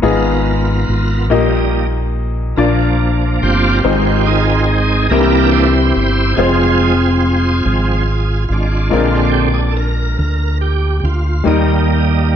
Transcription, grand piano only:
0.02 1.26 G#2 medium
0.02 1.30 B3 medium
0.02 1.30 F4 medium
0.02 1.30 G#4 medium
0.02 1.30 D#5 medium
1.30 2.53 A#2 medium
1.30 2.56 A#3 medium
1.30 2.57 D#4 medium
1.30 2.58 G4 medium
1.30 2.58 D#5 medium
2.57 3.80 A#2 medium
2.57 3.84 A#3 medium
2.57 3.84 D4 medium
2.57 3.85 F4 medium
2.57 3.85 D5 medium
3.84 5.07 G#2 medium
3.84 5.11 G#3 medium
3.84 5.10 C4 medium
3.84 5.11 D#4 medium
3.84 5.11 C5 medium
5.11 6.34 C3 medium
5.11 6.38 G3 medium
5.11 6.36 C4 medium
5.11 6.38 E4 medium
5.11 6.39 A#4 medium
6.37 8.88 G#3 medium
6.37 8.88 C4 soft
6.37 8.88 F4 medium
6.37 8.88 C5 medium
8.90 10.14 A#2 medium
8.90 11.41 G#3 medium
8.90 8.98 C4 soft
8.90 11.42 F4 medium
8.90 11.42 A#4 medium
8.97 11.44 D4 soft
11.44 12.36 D#3 medium
11.44 12.36 G3 medium
11.44 12.36 A#3 medium
11.44 12.36 D#4 medium
11.44 12.36 A#4 medium

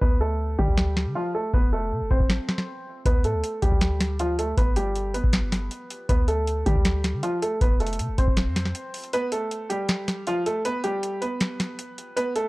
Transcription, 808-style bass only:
0.02 0.56 D2 loud
0.59 0.67 D3 loud
0.68 1.07 D2 loud
1.06 1.15 D3 loud
1.53 1.93 F1 loud
1.92 2.02 C3 loud
2.01 2.10 F1 loud
2.11 2.19 F1 loud
2.20 2.30 F1 loud
3.06 3.26 D2 loud
3.25 3.35 A2 loud
3.34 3.43 D2 loud
3.63 3.71 D2 loud
3.72 4.54 D2 loud
4.57 5.21 G1 loud
5.24 5.69 G1 loud
6.09 6.64 D2 loud
6.66 6.75 D3 loud
6.76 7.15 D2 loud
7.14 7.23 D3 loud
7.61 8.01 F1 loud
7.99 8.10 C3 loud
8.09 8.18 F1 loud
8.18 8.27 F1 loud
8.28 8.48 F1 loud
8.46 8.74 F2 medium

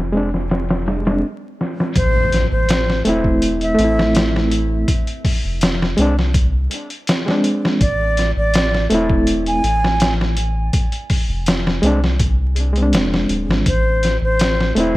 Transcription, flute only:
1.97 2.46 C5 loud
2.52 3.01 C5 medium
3.62 4.27 E5 loud
7.82 8.31 D5 loud
8.38 8.86 D5 loud
9.48 10.13 G#5 loud
13.68 14.17 C5 loud
14.24 14.72 C5 loud

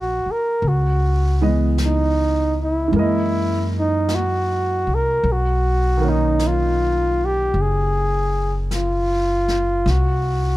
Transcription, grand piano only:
0.00 0.60 F#3 soft
0.00 0.61 A#3 soft
0.00 0.63 C#4 soft
0.00 0.65 F5 soft
1.41 2.86 E3 soft
1.41 2.90 G#3 soft
1.41 2.94 B3 soft
1.41 2.94 D#5 soft
2.88 5.22 E3 soft
2.88 5.23 G#3 soft
2.96 5.25 A#3 soft
2.96 5.27 D#5 soft
5.97 9.83 D#3 soft
5.97 9.85 A#3 soft
6.04 9.87 C#4 soft
6.04 9.89 D#4 soft

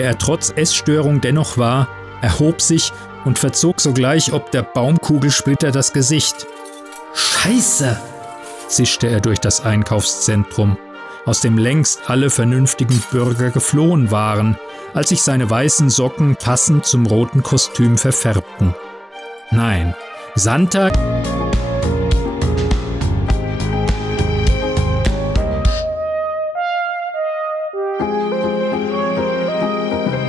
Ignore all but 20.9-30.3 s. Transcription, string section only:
20.90 23.25 C#3 medium
20.90 25.31 G#3 medium
20.90 23.25 F4 medium
20.94 23.27 A#3 medium
23.30 25.63 D#3 medium
23.30 25.34 C4 medium
23.30 25.63 G5 medium
25.36 25.65 A#3 medium
25.36 25.65 C4 medium
27.99 30.03 F3 medium
27.99 30.03 G#3 medium
27.99 30.03 C4 medium
27.99 30.29 G5 medium
30.05 30.29 D#3 medium
30.05 30.29 G3 medium
30.05 30.29 C4 medium

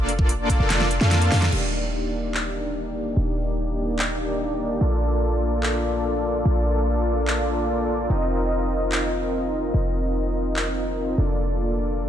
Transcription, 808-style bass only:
0.00 0.58 F1 loud
0.60 0.99 F1 loud
1.01 1.30 F2 loud
1.32 1.50 F2 loud
1.52 3.15 D#1 medium
3.17 4.79 D#1 medium
4.81 6.43 A#1 medium
6.45 8.08 A#1 medium
8.10 9.72 F1 medium
9.74 11.16 F1 medium
11.18 12.08 F1 medium

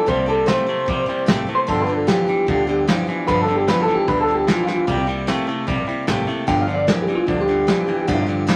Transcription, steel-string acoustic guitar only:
0.06 0.27 C3 medium
0.06 0.27 G3 medium
0.06 0.28 A#3 medium
0.06 0.27 E4 medium
0.06 0.25 G4 medium
0.26 0.46 A#3 soft
0.26 0.47 E4 soft
0.26 0.47 G4 medium
0.46 0.67 C3 medium
0.46 0.67 G3 medium
0.46 0.68 A#3 medium
0.46 0.67 E4 medium
0.46 0.65 G4 medium
0.66 0.86 A#3 soft
0.66 0.87 E4 soft
0.66 0.87 G4 medium
0.86 1.07 G3 medium
0.86 1.08 A#3 medium
0.86 1.07 E4 medium
0.86 1.05 G4 medium
1.06 1.27 A#3 medium
1.06 1.27 E4 medium
1.06 1.27 G4 medium
1.26 1.47 C3 medium
1.26 1.48 G3 medium
1.26 1.48 A#3 medium
1.26 1.47 E4 medium
1.26 1.45 G4 loud
1.47 1.68 A#3 soft
1.47 1.68 E4 soft
1.47 1.67 G4 medium
1.67 1.87 G2 medium
1.67 1.88 D3 medium
1.67 1.88 F3 medium
1.67 1.88 B3 medium
1.67 1.87 F4 medium
1.67 1.85 G4 loud
1.87 2.07 F3 soft
1.87 2.07 B3 soft
1.87 2.08 F4 medium
1.87 2.07 G4 medium
2.07 2.27 G2 medium
2.07 2.28 D3 medium
2.07 2.28 F3 medium
2.07 2.28 B3 medium
2.07 2.27 F4 medium
2.07 2.25 G4 medium
2.27 2.45 F3 soft
2.27 2.47 B3 soft
2.27 2.48 F4 medium
2.27 2.47 G4 medium
2.47 2.67 F3 medium
2.47 2.68 B3 medium
2.47 2.67 F4 medium
2.47 2.66 G4 medium
2.67 2.87 F3 soft
2.67 2.88 B3 medium
2.67 2.88 F4 medium
2.67 2.87 G4 medium
2.87 3.08 G2 medium
2.87 3.08 D3 medium
2.87 3.08 F3 medium
2.87 3.08 B3 loud
2.87 3.07 F4 loud
2.87 3.06 G4 loud
3.07 3.28 F3 soft
3.07 3.28 B3 medium
3.07 3.28 F4 soft
3.07 3.27 G4 medium
3.27 3.48 G2 medium
3.27 3.48 D3 medium
3.27 3.48 F3 medium
3.27 3.49 B3 medium
3.27 3.48 F4 medium
3.27 3.46 G4 medium
3.48 3.68 F3 soft
3.48 3.68 B3 soft
3.48 3.68 F4 soft
3.48 3.68 G4 medium
3.68 3.88 G2 medium
3.68 3.88 D3 medium
3.68 3.88 F3 medium
3.68 3.89 B3 medium
3.68 3.88 F4 loud
3.68 3.86 G4 medium
3.88 4.06 F3 medium
3.88 4.08 F4 soft
3.88 4.08 G4 medium
4.08 4.28 F3 medium
4.08 4.28 B3 medium
4.08 4.27 F4 medium
4.08 4.26 G4 medium
4.27 4.47 F3 soft
4.27 4.48 B3 soft
4.27 4.48 F4 medium
4.27 4.47 G4 soft
4.47 4.68 G2 medium
4.47 4.68 D3 medium
4.47 4.68 F3 medium
4.47 4.68 B3 medium
4.47 4.67 F4 medium
4.47 4.66 G4 medium
4.67 4.88 F3 soft
4.67 4.88 B3 soft
4.67 4.88 F4 soft
4.67 4.87 G4 soft
4.87 5.07 C3 medium
4.87 5.08 G3 medium
4.87 5.08 A#3 medium
4.87 5.08 E4 medium
4.87 5.06 G4 loud
5.07 5.27 A#3 soft
5.07 5.28 E4 medium
5.07 5.27 G4 medium
5.27 5.47 C3 medium
5.27 5.48 G3 medium
5.27 5.48 A#3 loud
5.27 5.47 E4 loud
5.27 5.46 G4 loud
5.47 5.67 A#3 soft
5.47 5.68 E4 medium
5.47 5.67 G4 medium
5.67 5.87 G3 medium
5.67 5.88 A#3 medium
5.67 5.87 E4 medium
5.67 5.85 G4 medium
5.87 6.07 A#3 medium
5.87 6.08 E4 medium
5.87 6.07 G4 medium
6.07 6.28 C3 medium
6.07 6.28 G3 medium
6.07 6.28 A#3 loud
6.07 6.28 E4 loud
6.07 6.26 G4 loud
6.27 6.48 A#3 soft
6.27 6.48 E4 medium
6.27 6.47 G4 medium
6.47 6.67 G2 medium
6.47 6.68 D3 medium
6.47 6.68 F3 medium
6.47 6.68 B3 medium
6.47 6.67 F4 medium
6.47 6.65 G4 medium
6.67 6.87 F3 soft
6.67 6.87 B3 soft
6.67 6.88 F4 medium
6.67 6.87 G4 medium
6.87 7.07 G2 medium
6.87 7.08 D3 medium
6.87 7.08 F3 medium
6.87 7.08 B3 medium
6.87 7.07 F4 loud
6.87 7.06 G4 medium
7.07 7.25 F3 soft
7.07 7.27 B3 soft
7.07 7.28 F4 medium
7.07 7.27 G4 medium
7.27 7.47 F3 medium
7.27 7.48 B3 medium
7.27 7.47 F4 medium
7.27 7.46 G4 medium
7.47 7.67 F3 soft
7.47 7.67 B3 soft
7.47 7.68 F4 soft
7.47 7.68 G4 soft
7.67 7.87 G2 medium
7.67 7.88 D3 medium
7.67 7.88 F3 medium
7.67 7.88 B3 medium
7.67 7.87 F4 medium
7.67 7.86 G4 medium
7.87 8.07 F3 soft
7.87 8.07 B3 soft
7.87 8.08 F4 medium
7.87 8.07 G4 soft
8.07 8.28 G2 medium
8.07 8.28 D3 loud
8.07 8.28 F3 medium
8.07 8.28 B3 loud
8.07 8.27 F4 loud
8.07 8.25 G4 loud
8.26 8.47 F3 soft
8.26 8.47 B3 medium
8.26 8.48 F4 medium
8.26 8.47 G4 medium
8.47 8.56 G2 medium
8.47 8.56 D3 medium
8.47 8.56 F3 medium
8.47 8.56 B3 loud
8.47 8.56 F4 loud
8.47 8.56 G4 loud

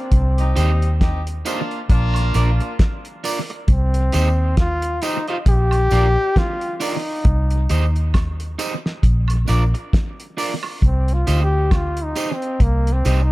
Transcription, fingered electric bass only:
0.12 0.53 C2 loud
0.57 1.42 D#2 medium
1.90 2.31 A#1 medium
2.35 2.59 A#1 medium
3.69 4.09 C2 loud
4.14 4.99 D#2 medium
5.47 5.87 A#1 loud
5.92 6.15 A#1 medium
7.25 7.66 C2 loud
7.70 8.55 D#2 medium
9.04 9.44 A#1 medium
9.49 9.72 A#1 medium
10.83 11.23 C2 loud
11.28 12.12 D2 medium
12.60 13.01 C2 loud
13.06 13.29 C2 medium

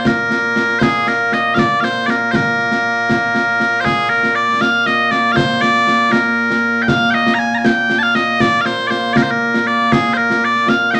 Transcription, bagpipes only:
0.00 10.99 A#2 medium
0.00 10.99 A#3 medium
0.07 0.79 A#4 medium
0.79 1.08 G#4 loud
0.79 0.83 C5 loud
1.08 1.33 A#4 medium
1.33 1.54 D#5 medium
1.54 1.59 F5 medium
1.59 1.80 D5 medium
1.80 2.06 C5 medium
1.80 1.84 F5 medium
2.06 2.10 D5 medium
2.10 2.31 A#4 medium
2.31 2.36 C5 medium
2.36 3.81 A#4 medium
3.81 3.85 C5 loud
3.85 4.09 G#4 loud
4.09 4.35 A#4 medium
4.35 4.61 D5 medium
4.61 4.86 F5 loud
4.86 5.11 D#5 loud
5.11 5.32 D5 medium
5.32 5.61 C5 loud
5.32 5.36 F5 loud
5.61 6.12 D5 loud
6.12 6.82 A#4 medium
6.82 6.88 G5 medium
6.88 7.11 F5 loud
7.11 7.34 D#5 loud
7.11 7.14 G5 loud
7.34 7.39 A#5 loud
7.39 7.55 G#5 loud
7.55 7.65 G#5 medium
7.55 7.58 A#5 medium
7.65 7.99 G5 medium
7.99 8.03 A5 loud
8.03 8.15 F5 loud
8.15 8.41 D#5 medium
8.41 8.61 D5 loud
8.61 8.66 F5 medium
8.66 8.87 C5 medium
8.87 9.13 C5 medium
8.87 8.90 D5 medium
9.13 9.23 A#4 medium
9.13 9.17 D5 medium
9.23 9.31 C5 medium
9.31 9.67 A#4 medium
9.67 9.92 D5 medium
9.92 10.14 G#4 loud
10.14 10.45 A#4 medium
10.14 10.17 C5 medium
10.45 10.69 D5 medium
10.69 10.91 F5 medium
10.91 10.99 D#5 medium
10.91 10.94 G5 medium

